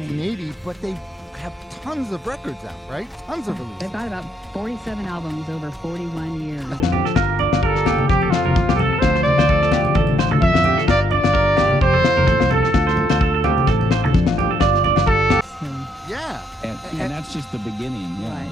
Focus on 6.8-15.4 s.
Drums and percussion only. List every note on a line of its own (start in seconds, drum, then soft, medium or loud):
6.83 snare medium
6.83 low agogo medium
6.93 low conga medium
7.06 snare soft
7.16 kick medium
7.16 snare medium
7.16 low agogo medium
7.39 low conga medium
7.53 snare medium
7.53 low agogo medium
7.63 kick medium
7.75 snare soft
7.86 snare medium
7.86 low conga medium
7.86 low agogo medium
7.98 high conga medium
8.09 kick medium
8.09 snare soft
8.22 high conga medium
8.32 snare medium
8.32 low agogo medium
8.45 high conga medium
8.56 kick medium
8.56 snare soft
8.69 snare medium
8.69 low agogo medium
8.79 low conga medium
9.02 kick medium
9.02 snare medium
9.02 low agogo medium
9.15 snare soft
9.26 high conga medium
9.38 snare medium
9.38 low agogo medium
9.49 kick medium
9.62 snare soft
9.72 snare medium
9.72 low conga medium
9.72 low agogo medium
9.85 high conga medium
9.95 kick medium
9.95 high conga medium
9.95 low conga medium
10.07 high conga medium
10.19 snare medium
10.19 low agogo medium
10.30 high conga medium
10.42 kick medium
10.54 snare medium
10.54 low agogo medium
10.64 low conga medium
10.78 snare soft
10.88 kick medium
10.88 snare medium
10.88 low agogo medium
11.11 low conga medium
11.23 snare medium
11.23 low agogo medium
11.35 kick medium
11.57 snare medium
11.57 low conga medium
11.57 low agogo medium
11.69 high conga medium
11.81 kick medium
11.93 high conga medium
12.04 snare medium
12.04 low agogo medium
12.17 high conga medium
12.28 kick medium
12.28 snare soft
12.40 snare medium
12.40 low agogo medium
12.51 low conga medium
12.64 snare soft
12.74 kick medium
12.74 snare medium
12.74 low agogo medium
12.88 snare soft
12.97 low conga medium
13.10 snare medium
13.10 low agogo medium
13.21 kick medium
13.44 low conga medium
13.44 low agogo medium
13.58 high conga medium
13.67 kick medium
13.67 snare soft
13.81 high conga medium
13.91 snare medium
13.91 low agogo medium
14.06 high conga medium
14.14 kick loud
14.14 snare soft
14.27 snare medium
14.27 low agogo medium
14.39 low conga medium
14.60 kick medium
14.60 snare medium
14.60 low agogo medium
14.74 snare soft
14.84 low conga medium
14.96 snare medium
14.96 low agogo medium
15.07 kick medium
15.30 snare medium
15.30 low conga medium
15.30 low agogo medium